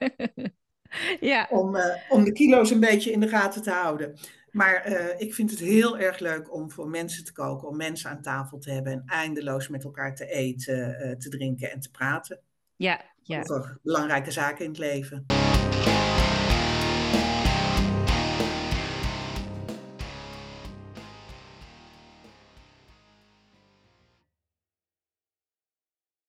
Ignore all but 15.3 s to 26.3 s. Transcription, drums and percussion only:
15.54 kick medium
15.54 ride medium
15.86 snare loud
15.86 ride medium
16.18 kick loud
16.18 ride medium
16.50 kick loud
16.50 ride loud
16.67 snare soft
16.81 ride medium
17.13 snare loud
17.13 ride loud
17.45 kick loud
17.45 ride medium
17.77 kick loud
17.77 ride loud
18.08 kick loud
18.08 ride medium
18.40 snare loud
18.40 ride loud
18.71 kick loud
18.71 ride medium
19.03 kick loud
19.03 ride loud
19.20 snare soft
19.36 kick loud
19.36 ride medium
19.53 snare soft
19.68 snare loud
19.68 ride loud
20.01 kick loud
20.01 ride medium
20.33 ride loud
20.65 kick loud
20.65 ride medium
20.97 snare loud
20.97 ride loud
21.29 kick loud
21.29 ride medium
21.61 kick loud
21.61 ride loud
21.93 ride medium
22.09 snare soft
22.24 snare loud
22.24 ride loud
22.57 kick loud
22.57 ride medium
22.88 kick loud
22.88 ride loud
23.21 ride medium
23.53 snare medium
23.84 mid tom medium
23.99 floor tom loud

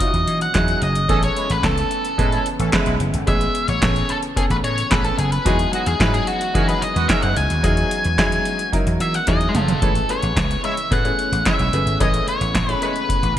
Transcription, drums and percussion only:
0.00 kick loud
0.00 closed hi-hat loud
0.14 closed hi-hat soft
0.28 closed hi-hat medium
0.41 closed hi-hat medium
0.54 kick loud
0.54 snare loud
0.54 clap medium
0.54 closed hi-hat medium
0.68 closed hi-hat soft
0.82 closed hi-hat medium
0.95 closed hi-hat medium
1.09 kick loud
1.09 closed hi-hat medium
1.23 closed hi-hat medium
1.37 closed hi-hat medium
1.50 closed hi-hat medium
1.63 kick loud
1.63 snare loud
1.63 clap loud
1.63 closed hi-hat medium
1.78 closed hi-hat medium
1.91 closed hi-hat medium
2.05 closed hi-hat soft
2.18 kick loud
2.18 closed hi-hat medium
2.32 closed hi-hat soft
2.46 closed hi-hat medium
2.60 closed hi-hat medium
2.72 kick loud
2.72 snare loud
2.72 clap loud
2.72 closed hi-hat medium
2.86 closed hi-hat medium
3.00 closed hi-hat medium
3.14 closed hi-hat medium
3.27 kick loud
3.27 closed hi-hat medium
3.41 closed hi-hat medium
3.55 closed hi-hat medium
3.68 closed hi-hat soft
3.82 kick loud
3.82 snare loud
3.82 clap loud
3.82 closed hi-hat loud
3.96 closed hi-hat soft
4.09 closed hi-hat medium
4.23 closed hi-hat medium
4.37 kick loud
4.37 closed hi-hat loud
4.50 closed hi-hat soft
4.64 closed hi-hat medium
4.78 closed hi-hat medium
4.91 kick loud
4.91 snare loud
4.91 clap loud
4.91 closed hi-hat medium
5.05 closed hi-hat medium
5.19 closed hi-hat medium
5.32 closed hi-hat medium
5.46 kick loud
5.46 closed hi-hat loud
5.59 closed hi-hat medium
5.73 closed hi-hat medium
5.86 closed hi-hat medium
6.00 kick loud
6.00 snare loud
6.00 clap medium
6.00 closed hi-hat medium
6.14 closed hi-hat medium
6.27 closed hi-hat medium
6.41 closed hi-hat medium
6.55 kick loud
6.55 closed hi-hat loud
6.69 closed hi-hat soft
6.82 closed hi-hat medium
6.96 closed hi-hat medium
7.09 kick loud
7.09 snare loud
7.09 clap loud
7.09 closed hi-hat medium
7.23 closed hi-hat medium
7.36 closed hi-hat medium
7.50 closed hi-hat medium
7.64 kick loud
7.64 closed hi-hat medium
7.77 closed hi-hat medium
7.91 closed hi-hat medium
8.04 closed hi-hat soft
8.18 kick loud
8.18 snare loud
8.18 clap loud
8.18 closed hi-hat medium
8.32 closed hi-hat medium
8.45 closed hi-hat medium
8.59 closed hi-hat medium
8.73 kick loud
8.73 closed hi-hat loud
8.87 closed hi-hat medium
9.00 closed hi-hat medium
9.14 closed hi-hat medium
9.27 kick loud
9.27 snare medium
9.27 closed hi-hat medium
9.41 closed hi-hat medium
9.55 closed hi-hat medium
9.55 mid tom loud
9.68 closed hi-hat medium
9.68 floor tom medium
9.82 kick loud
9.82 closed hi-hat loud
9.95 closed hi-hat medium
10.09 closed hi-hat medium
10.23 closed hi-hat soft
10.36 kick loud
10.36 snare loud
10.36 clap medium
10.36 closed hi-hat medium
10.51 closed hi-hat medium
10.64 closed hi-hat medium
10.77 closed hi-hat medium
10.91 kick loud
10.91 closed hi-hat loud
11.05 closed hi-hat soft
11.19 closed hi-hat medium
11.33 closed hi-hat medium
11.45 kick loud
11.45 snare loud
11.45 clap medium
11.45 closed hi-hat medium
11.59 closed hi-hat medium
11.73 closed hi-hat medium
11.87 closed hi-hat medium
12.00 kick loud
12.00 closed hi-hat medium
12.14 closed hi-hat medium
12.28 closed hi-hat medium
12.41 closed hi-hat medium
12.55 kick loud
12.55 snare loud
12.55 clap loud
12.55 closed hi-hat medium
12.69 closed hi-hat medium
12.82 closed hi-hat medium
12.96 closed hi-hat soft
13.09 kick loud
13.09 closed hi-hat loud
13.23 closed hi-hat medium

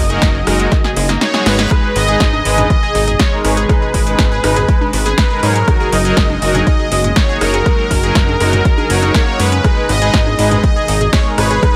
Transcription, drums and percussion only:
0.10 closed hi-hat medium
0.22 kick loud
0.22 snare loud
0.22 closed hi-hat medium
0.47 cross-stick medium
0.47 open hi-hat loud
0.60 closed hi-hat medium
0.72 kick loud
0.72 snare medium
0.72 closed hi-hat medium
0.84 snare medium
0.97 open hi-hat loud
1.09 snare medium
1.09 closed hi-hat medium
1.21 snare medium
1.21 closed hi-hat medium
1.34 snare medium
1.46 snare loud
1.46 open hi-hat loud
1.59 snare medium
1.59 closed hi-hat medium
1.71 kick loud
1.71 cross-stick medium
1.71 closed hi-hat medium
1.96 open hi-hat loud
2.08 closed hi-hat medium
2.20 kick loud
2.20 snare loud
2.20 closed hi-hat medium
2.33 high conga medium
2.45 open hi-hat loud
2.58 closed hi-hat medium
2.58 mid tom loud
2.58 high conga medium
2.70 kick loud
2.70 closed hi-hat medium
2.95 open hi-hat loud
3.08 closed hi-hat medium
3.08 mid tom medium
3.19 kick loud
3.19 snare loud
3.19 closed hi-hat medium
3.45 cross-stick medium
3.45 open hi-hat loud
3.57 closed hi-hat medium
3.69 kick loud
3.69 cross-stick medium
3.69 closed hi-hat medium
3.94 kick medium
3.94 open hi-hat loud
4.07 closed hi-hat medium
4.19 kick loud
4.19 snare loud
4.19 closed hi-hat medium
4.44 cross-stick medium
4.44 open hi-hat loud
4.56 closed hi-hat medium
4.56 mid tom loud
4.69 kick loud
4.69 closed hi-hat medium
4.81 high conga loud
4.93 open hi-hat loud
5.06 snare soft
5.06 closed hi-hat medium
5.18 kick loud
5.18 snare loud
5.18 closed hi-hat medium
5.43 open hi-hat loud
5.56 closed hi-hat medium
5.68 kick loud
5.68 cross-stick medium
5.68 closed hi-hat medium
5.92 open hi-hat loud
6.05 closed hi-hat medium
6.17 kick loud
6.17 snare loud
6.17 closed hi-hat medium
6.30 high conga medium
6.42 open hi-hat loud
6.55 closed hi-hat medium
6.55 mid tom medium
6.55 high conga medium
6.67 kick loud
6.67 closed hi-hat medium
6.92 open hi-hat loud
7.04 closed hi-hat medium
7.04 mid tom medium
7.16 kick loud
7.16 snare loud
7.16 closed hi-hat medium
7.41 cross-stick medium
7.41 open hi-hat loud
7.54 closed hi-hat medium
7.66 kick loud
7.66 cross-stick medium
7.66 closed hi-hat medium
7.91 kick medium
7.91 open hi-hat loud
7.91 high conga medium
8.03 closed hi-hat medium
8.15 kick loud
8.15 snare loud
8.15 closed hi-hat medium
8.28 high conga medium
8.40 cross-stick medium
8.40 open hi-hat loud
8.53 closed hi-hat medium
8.53 mid tom medium
8.65 kick loud
8.65 closed hi-hat soft
8.78 high conga medium
8.90 open hi-hat loud
9.02 snare soft
9.02 closed hi-hat medium
9.14 kick loud
9.14 snare loud
9.14 closed hi-hat medium
9.40 open hi-hat loud
9.52 closed hi-hat medium
9.64 kick loud
9.64 cross-stick medium
9.64 closed hi-hat medium
9.89 open hi-hat loud
10.02 closed hi-hat medium
10.14 kick loud
10.14 snare loud
10.14 closed hi-hat soft
10.27 high conga medium
10.39 open hi-hat loud
10.51 closed hi-hat medium
10.51 mid tom loud
10.51 high conga medium
10.64 kick loud
10.64 closed hi-hat soft
10.88 open hi-hat loud
11.01 closed hi-hat medium
11.01 mid tom medium
11.13 kick loud
11.13 snare loud
11.13 closed hi-hat medium
11.38 cross-stick medium
11.38 open hi-hat loud
11.51 closed hi-hat medium
11.63 kick loud
11.63 cross-stick medium
11.63 closed hi-hat medium

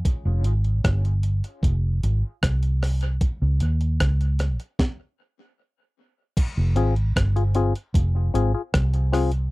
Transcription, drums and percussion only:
0.05 kick loud
0.05 closed hi-hat medium
0.44 closed hi-hat medium
0.65 closed hi-hat soft
0.84 kick loud
0.84 cross-stick loud
0.84 closed hi-hat medium
1.05 closed hi-hat soft
1.23 closed hi-hat medium
1.44 closed hi-hat medium
1.63 kick loud
1.63 closed hi-hat medium
2.03 closed hi-hat medium
2.43 kick loud
2.43 cross-stick loud
2.43 closed hi-hat loud
2.63 closed hi-hat soft
2.83 cross-stick medium
2.83 open hi-hat medium
3.01 closed hi-hat soft
3.21 kick loud
3.21 closed hi-hat medium
3.60 closed hi-hat medium
3.81 closed hi-hat soft
4.00 kick loud
4.00 cross-stick loud
4.00 closed hi-hat medium
4.21 closed hi-hat soft
4.39 cross-stick medium
4.39 closed hi-hat medium
4.60 closed hi-hat soft
4.79 kick loud
4.79 snare medium
6.37 kick loud
6.37 closed hi-hat medium
6.37 crash loud
6.76 closed hi-hat medium
6.96 closed hi-hat soft
7.16 kick loud
7.16 cross-stick loud
7.16 closed hi-hat medium
7.37 closed hi-hat soft
7.55 closed hi-hat medium
7.76 closed hi-hat medium
7.94 kick loud
7.94 closed hi-hat loud
8.35 closed hi-hat medium
8.74 kick loud
8.74 cross-stick loud
8.74 closed hi-hat loud
8.94 closed hi-hat medium
9.13 cross-stick medium
9.13 open hi-hat medium
9.32 closed hi-hat medium

